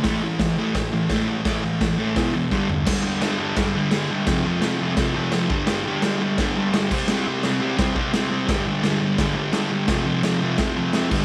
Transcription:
<<
  \new Staff \with { instrumentName = "Distorted electric guitar" } { \clef bass \time 4/4 \key g \mixolydian \tempo 4 = 171 <a, e a>8 <a, e>8 <a, e>8 <a, e a>8 <a, e>8 <a, e>8 <a, e a>8 <a, e>8 | <a, e a>8 <a, e>8 <a, e>8 <a, e a>8 <e, b, e>8 <e, b,>8 <g, d g>8 <g, d>8 | <g, d g>8 <g, d g>8 <g, d g>8 <g, d g>8 <g, d g>8 <g, d g>8 <g, d g>8 <g, d g>8 | <f, c f>8 <f, c f>8 <f, c f>8 <f, c f>8 <f, c f>8 <f, c f>8 <f, c f>8 <g, d g>8 |
<g, d g>8 <g, d g>8 <g, d g>8 <g, d g>8 <g, d g>8 <g, d g>8 <g, d g>8 <c g c'>8 | <c g c'>8 <c g c'>8 <c g c'>8 <c g c'>8 <c g c'>8 <c g c'>8 <c g c'>8 <c g c'>8 | <g, d g>8 <g, d g>8 <g, d g>8 <g, d g>8 <g, d g>8 <g, d g>8 <g, d g>8 <g, d g>8 | <f, c f>8 <f, c f>8 <f, c f>8 <f, c f>8 <f, c f>8 <f, c f>8 <f, c f>8 <g, d g>8 | }
  \new DrumStaff \with { instrumentName = "Drums" } \drummode { \time 4/4 <hho bd sn>4 <hho bd sn>4 <hho bd sn>4 <hho bd sn>4 | <hho bd sn>4 <hho bd sn>4 <hho bd sn>4 <bd sn>8 tomfh8 | <cymc bd sn>4 <cymc sn>4 <cymc bd sn>4 <cymc sn>4 | <cymc bd sn>4 <cymc sn>4 <cymc bd sn>4 <cymc sn>8 bd8 |
<cymc sn>4 <cymc sn>4 <cymc bd sn>4 <cymc sn>8 <cymc bd>8 | <cymc sn>4 <cymc sn>4 <cymc bd sn>8 bd8 <cymc sn>4 | <cymc bd sn>4 <cymc sn>4 <cymc bd sn>4 <cymc sn>4 | <cymc bd sn>4 <cymc sn>4 <cymc bd sn>4 <cymc sn>8 <cymc bd>8 | }
>>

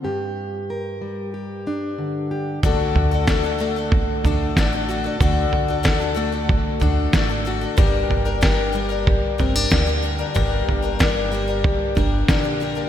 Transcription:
<<
  \new Staff \with { instrumentName = "Steel-string acoustic guitar" } { \time 4/4 \key g \minor \tempo 4 = 93 << { g'4 bes'4 g'8 d'4 g'8 | <a d' fis' a'>4 a'4 fis'8 d'4 fis'8 | fis'4 a'4 fis'8 d'4 fis'8 | g'4 bes'4 g'8 c'16 d'8. g'8 |
g'4 bes'4 g'8 d'4 g'8 | } \\ { g,4. g4. d4 | d4. a4. a,4 | d4. a2~ a8 | g,4. g4. d4 |
g,4. g4. d4 | } >> }
  \new Staff \with { instrumentName = "Twelve-string acoustic guitar" } { \time 4/4 \key g \minor r1 | <d a d' fis' a'>8. <d' fis' a'>16 <d a d' fis' a'>16 <d' fis' a'>16 <a d' fis' a'>16 <d' fis' a'>8. <a d' fis' a'>8 <d a d' fis' a'>16 <d' fis' a'>16 <a d' fis' a'>16 <d' fis' a'>16 | <d a d' fis' a'>8. <d' fis' a'>16 <d a d' fis' a'>16 <d' fis' a'>16 <a d' fis' a'>16 <d' fis' a'>8. <a d' fis' a'>8 <d a d' fis' a'>16 <d' fis' a'>16 <a d' fis' a'>16 <d' fis' a'>16 | <g, d g bes d' bes'>8. <g bes d' bes'>16 <g, d g bes d' bes'>8 <g bes d' bes'>16 <g bes d' bes'>8. <g bes d' bes'>8 <g, d g bes d' bes'>16 <g bes d' bes'>16 <g bes d' bes'>16 <g bes d' bes'>16 |
<g, d g bes d' bes'>8. <g bes d' bes'>16 <g, d g bes d' bes'>8 <g bes d' bes'>16 <g bes d' bes'>8. <g bes d' bes'>8 <g, d g bes d' bes'>16 <g bes d' bes'>16 <g bes d' bes'>16 <g bes d' bes'>16 | }
  \new Staff \with { instrumentName = "Upright bass" } { \clef bass \time 4/4 \key g \minor r1 | d,8 d,2 d,8 a,,4 | d,8 d,2 d,8 aes,,4 | g,,8 g,,2 g,,8 d,4 |
g,,8 g,,2 g,,8 bes,,4 | }
  \new DrumStaff \with { instrumentName = "Drums" } \drummode { \time 4/4 r4 r4 r4 r4 | <bd tomfh>8 tomfh8 <bd sn>4 <bd tomfh>8 tomfh8 <bd sn>4 | <bd tomfh>8 tomfh8 <bd sn>4 <bd tomfh>8 tomfh8 <bd sn>4 | <bd tomfh>8 tomfh8 <bd sn>4 <bd tomfh>8 tomfh8 <bd sn>4 |
<bd tomfh>8 tomfh8 <bd sn>4 <bd tomfh>8 tomfh8 <bd sn>4 | }
>>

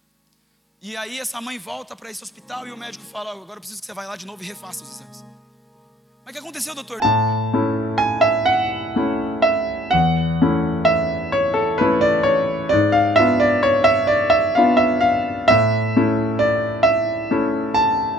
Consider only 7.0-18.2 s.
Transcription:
\new Staff \with { instrumentName = "Grand piano" } { \time 12/8 \key a \major \tempo 4. = 43 << { a''4 gis''16 e''16 fis''4 e''8 fis''4 e''8 cis''16 a'16 b'16 d''16 cis''8 | d''16 eis''16 e''16 d''16 cis''16 e''16 d''16 e''16 eis''16 e''16 eis''8 e''4 d''8 e''4 a''8 | } \\ { a,8 <a cis' e'>4. <a cis' e'>4 e,8 <a cis' e'>4. <a cis' e'>4 | gis,8 <b d' eis'>4. <b d' eis'>4 a,8 <a cis' e'>4. <a cis' e'>4 | } >> }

